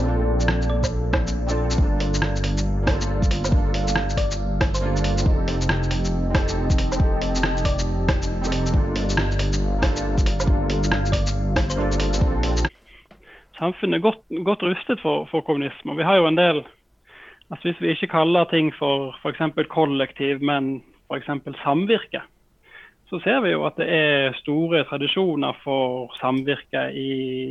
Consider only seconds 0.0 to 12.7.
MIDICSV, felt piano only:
0, 0, Header, 1, 2, 480
1, 0, Start_track
1, 0, Key_signature, -2, "minor"
1, 0, Tempo, 434783
1, 46, Time_signature, 4, 2, 24, 8
1, 14013, End_track
2, 0, Start_track
2, 0, Title_t, "Felt piano"
2, 0, Program_c, 0, 0
2, 0, Control_c, 0, 64, 127
2, 0, Note_on_c, 0, 60, 84
2, 0, Note_on_c, 0, 62, 80
2, 0, Note_on_c, 0, 65, 75
2, 0, Note_on_c, 0, 69, 95
2, 5, Note_off_c, 0, 60, 0
2, 5, Note_on_c, 0, 60, 84
2, 31, Note_off_c, 0, 62, 0
2, 31, Note_on_c, 0, 62, 79
2, 62, Note_off_c, 0, 65, 0
2, 62, Note_on_c, 0, 65, 77
2, 92, Note_off_c, 0, 69, 0
2, 92, Note_on_c, 0, 69, 96
2, 1444, Note_off_c, 0, 60, 0
2, 1457, Note_off_c, 0, 62, 0
2, 1473, Note_off_c, 0, 65, 0
2, 1488, Note_off_c, 0, 69, 0
2, 1618, Note_on_c, 0, 60, 90
2, 1631, Note_on_c, 0, 62, 85
2, 1645, Note_on_c, 0, 65, 82
2, 1660, Note_on_c, 0, 69, 100
2, 1926, Note_on_c, 0, 58, 81
2, 1936, Note_off_c, 0, 60, 0
2, 1939, Note_off_c, 0, 62, 0
2, 1949, Note_off_c, 0, 65, 0
2, 1956, Note_on_c, 0, 62, 81
2, 1957, Note_off_c, 0, 69, 0
2, 1979, Control_c, 0, 64, 0
2, 1985, Note_on_c, 0, 65, 78
2, 2014, Note_on_c, 0, 69, 94
2, 2156, Control_c, 0, 64, 127
2, 3106, Note_off_c, 0, 58, 0
2, 3123, Note_on_c, 0, 58, 88
2, 3137, Note_off_c, 0, 62, 0
2, 3153, Note_on_c, 0, 62, 78
2, 3154, Note_off_c, 0, 65, 0
2, 3169, Note_off_c, 0, 69, 0
2, 3183, Note_on_c, 0, 65, 82
2, 3212, Note_on_c, 0, 69, 95
2, 3830, Note_off_c, 0, 58, 0
2, 3847, Note_on_c, 0, 58, 84
2, 3858, Note_off_c, 0, 62, 0
2, 3873, Note_off_c, 0, 65, 0
2, 3876, Note_on_c, 0, 62, 76
2, 3888, Note_off_c, 0, 69, 0
2, 3905, Note_on_c, 0, 65, 76
2, 3936, Note_on_c, 0, 69, 96
2, 5285, Note_off_c, 0, 58, 0
2, 5300, Note_off_c, 0, 62, 0
2, 5307, Note_on_c, 0, 58, 96
2, 5314, Note_off_c, 0, 65, 0
2, 5321, Note_on_c, 0, 62, 87
2, 5330, Note_off_c, 0, 69, 0
2, 5335, Note_on_c, 0, 65, 89
2, 5353, Note_on_c, 0, 69, 105
2, 5759, Note_on_c, 0, 60, 86
2, 5775, Note_off_c, 0, 58, 0
2, 5782, Note_off_c, 0, 62, 0
2, 5789, Note_off_c, 0, 65, 0
2, 5790, Note_on_c, 0, 63, 80
2, 5798, Note_off_c, 0, 69, 0
2, 5820, Note_on_c, 0, 67, 84
2, 5821, Control_c, 0, 64, 0
2, 5848, Note_on_c, 0, 69, 98
2, 5992, Control_c, 0, 64, 127
2, 6942, Note_off_c, 0, 60, 0
2, 6959, Note_on_c, 0, 60, 87
2, 6973, Note_off_c, 0, 63, 0
2, 6990, Note_on_c, 0, 63, 77
2, 6992, Note_off_c, 0, 67, 0
2, 7006, Note_off_c, 0, 69, 0
2, 7019, Note_on_c, 0, 67, 77
2, 7048, Note_on_c, 0, 69, 99
2, 7663, Note_off_c, 0, 60, 0
2, 7680, Note_on_c, 0, 60, 85
2, 7692, Note_off_c, 0, 63, 0
2, 7708, Note_on_c, 0, 63, 79
2, 7711, Note_off_c, 0, 67, 0
2, 7726, Note_off_c, 0, 69, 0
2, 7735, Note_on_c, 0, 67, 81
2, 7768, Note_on_c, 0, 69, 94
2, 9122, Note_off_c, 0, 60, 0
2, 9136, Note_off_c, 0, 63, 0
2, 9149, Note_off_c, 0, 67, 0
2, 9166, Note_off_c, 0, 69, 0
2, 9287, Note_on_c, 0, 60, 89
2, 9303, Note_on_c, 0, 63, 84
2, 9316, Note_on_c, 0, 67, 86
2, 9332, Note_on_c, 0, 69, 101
2, 9600, Note_on_c, 0, 58, 88
2, 9610, Note_off_c, 0, 60, 0
2, 9618, Note_off_c, 0, 63, 0
2, 9625, Note_off_c, 0, 67, 0
2, 9629, Note_on_c, 0, 62, 80
2, 9632, Note_off_c, 0, 69, 0
2, 9656, Note_on_c, 0, 65, 81
2, 9662, Control_c, 0, 64, 0
2, 9685, Note_on_c, 0, 69, 96
2, 9841, Control_c, 0, 64, 127
2, 10784, Note_off_c, 0, 58, 0
2, 10800, Note_on_c, 0, 58, 85
2, 10811, Note_off_c, 0, 62, 0
2, 10828, Note_on_c, 0, 62, 77
2, 10830, Note_off_c, 0, 65, 0
2, 10844, Note_off_c, 0, 69, 0
2, 10861, Note_on_c, 0, 65, 80
2, 10889, Note_on_c, 0, 69, 96
2, 11509, Note_off_c, 0, 58, 0
2, 11525, Note_on_c, 0, 58, 84
2, 11536, Note_off_c, 0, 62, 0
2, 11552, Note_off_c, 0, 65, 0
2, 11552, Note_on_c, 0, 62, 76
2, 11566, Note_off_c, 0, 69, 0
2, 11584, Note_on_c, 0, 65, 81
2, 11613, Note_on_c, 0, 69, 92
2, 12964, Note_off_c, 0, 58, 0
2, 12978, Note_off_c, 0, 62, 0
2, 12982, Note_on_c, 0, 58, 99
2, 12994, Note_off_c, 0, 65, 0
2, 12999, Note_on_c, 0, 62, 91
2, 13008, Note_off_c, 0, 69, 0
2, 13011, Note_on_c, 0, 65, 87
2, 13029, Note_on_c, 0, 69, 106
2, 13443, Note_on_c, 0, 60, 88
2, 13453, Note_off_c, 0, 58, 0
2, 13459, Note_off_c, 0, 62, 0
2, 13467, Note_off_c, 0, 65, 0
2, 13475, Note_on_c, 0, 62, 83
2, 13476, Note_off_c, 0, 69, 0
2, 13499, Control_c, 0, 64, 0
2, 13503, Note_on_c, 0, 65, 80
2, 13536, Note_on_c, 0, 69, 95
2, 13709, Control_c, 0, 64, 127
2, 14013, Note_off_c, 0, 60, 0
2, 14013, Note_off_c, 0, 62, 0
2, 14013, Note_off_c, 0, 65, 0
2, 14013, Note_off_c, 0, 69, 0
2, 14013, End_track
0, 0, End_of_file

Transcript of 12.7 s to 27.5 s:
samfunnet godt, godt rustet for, for kommunisme. Vi har jo en del Altså Hvis vi ikke kaller ting for f.eks. kollektiv, men f.eks. samvirke, så ser vi jo at det er store tradisjoner for samvirke i,